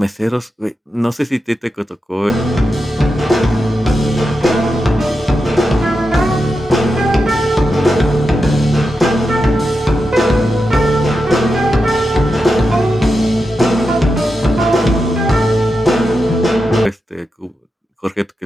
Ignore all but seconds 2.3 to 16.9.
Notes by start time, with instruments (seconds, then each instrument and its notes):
Already playing: fingered electric bass E1, clean electric guitar E2, sitar F#4, tonewheel organ A4 F#5 D6
2.44 high conga, low conga
2.57 fingered electric bass A1, clean electric guitar A2, kick
2.71 fingered electric bass D1, clean electric guitar D2, open hi-hat
2.99 fingered electric bass D1, clean electric guitar D2, kick
3.14 fingered electric bass D1, clean electric guitar D2, snare, high conga, low conga
3.29 snare, open hi-hat
3.42 fingered electric bass A1, clean electric guitar A2, kick
3.58 low conga
3.85 fingered electric bass D1, clean electric guitar D2, kick, open hi-hat
4.15 snare, high conga
4.29 fingered electric bass D1, clean electric guitar D2
4.42 fingered electric bass E1, clean electric guitar E2, sitar E4, snare, open hi-hat
4.72 high conga, low conga
4.85 fingered electric bass A1, clean electric guitar A2, kick
4.99 fingered electric bass D1, clean electric guitar D2, sitar D4, open hi-hat
5.28 fingered electric bass D1, clean electric guitar D2, kick
5.42 fingered electric bass D1, clean electric guitar D2, snare, high conga, low conga
5.56 snare, open hi-hat
5.71 fingered electric bass A1, clean electric guitar A2, kick
5.82 sitar E4, low conga
6.11 fingered electric bass D1, clean electric guitar D2, sitar F#4, kick, open hi-hat
6.17 tonewheel organ E6
6.42 high conga
6.56 fingered electric bass D1, clean electric guitar D2
6.69 fingered electric bass E1, clean electric guitar E2, snare, open hi-hat
6.97 sitar G4, high conga, low conga
7.13 fingered electric bass A1, clean electric guitar A2, kick, high conga
7.26 fingered electric bass D1, clean electric guitar D2, sitar A4, open hi-hat
7.57 fingered electric bass D1, clean electric guitar D2, kick
7.70 fingered electric bass F#1, clean electric guitar F#2, snare, high conga, low conga
7.85 snare, open hi-hat
8.00 fingered electric bass D1, clean electric guitar D2, kick, high conga
8.14 low conga
8.29 fingered electric bass E1, clean electric guitar E2, kick, low conga
8.43 fingered electric bass D1, clean electric guitar D2, kick, open hi-hat
8.72 snare, high conga
8.86 fingered electric bass D1, clean electric guitar D2
9.00 fingered electric bass E1, clean electric guitar E2, sitar G4, snare, open hi-hat
9.28 sitar A4, high conga, low conga
9.43 fingered electric bass A1, clean electric guitar A2, kick
9.59 fingered electric bass D1, clean electric guitar D2, open hi-hat
9.87 fingered electric bass D1, clean electric guitar D2, kick
10.02 fingered electric bass D1, clean electric guitar D2, high conga, low conga
10.13 sitar B4, open hi-hat
10.17 snare
10.30 fingered electric bass A1, clean electric guitar A2, kick
10.45 low conga
10.70 fingered electric bass D1, clean electric guitar D2, sitar A4, kick, open hi-hat
11.02 snare, high conga
11.15 fingered electric bass D1
11.26 fingered electric bass E1, clean electric guitar E2, sitar F#4, open hi-hat
11.31 snare
11.54 sitar G4
11.59 high conga, low conga
11.72 fingered electric bass A1, clean electric guitar A2, kick
11.83 fingered electric bass D1, clean electric guitar D2, sitar A4
11.87 open hi-hat
12.15 fingered electric bass D1, clean electric guitar D2, kick
12.30 fingered electric bass D1, clean electric guitar D2, snare, high conga, low conga
12.44 snare, open hi-hat
12.58 fingered electric bass A1, clean electric guitar A2, kick
12.71 sitar F#4, low conga
13.01 fingered electric bass A1, clean electric guitar A2, tonewheel organ A4 E5, kick, open hi-hat
13.32 high conga
13.44 fingered electric bass A1, clean electric guitar A2
13.59 fingered electric bass B1, clean electric guitar B2, snare, open hi-hat
13.88 sitar E4, high conga, low conga
14.01 fingered electric bass E2, clean electric guitar E3, kick
14.15 fingered electric bass A1, clean electric guitar A2, sitar D4, open hi-hat
14.43 fingered electric bass A1, clean electric guitar A2, kick
14.57 fingered electric bass A1, clean electric guitar A2, sitar E4, snare, high conga, low conga
14.72 snare, open hi-hat
14.85 fingered electric bass E2, clean electric guitar E3, kick
15.01 low conga
15.16 sitar G4
15.27 fingered electric bass A1, clean electric guitar A2, sitar A4, kick, open hi-hat
15.73 fingered electric bass A1
15.85 fingered electric bass B1, clean electric guitar B2, snare, open hi-hat
16.15 high conga, low conga
16.29 fingered electric bass E2, clean electric guitar E3, high conga
16.43 fingered electric bass A1, clean electric guitar A2, snare
16.71 fingered electric bass A1, clean electric guitar A2, snare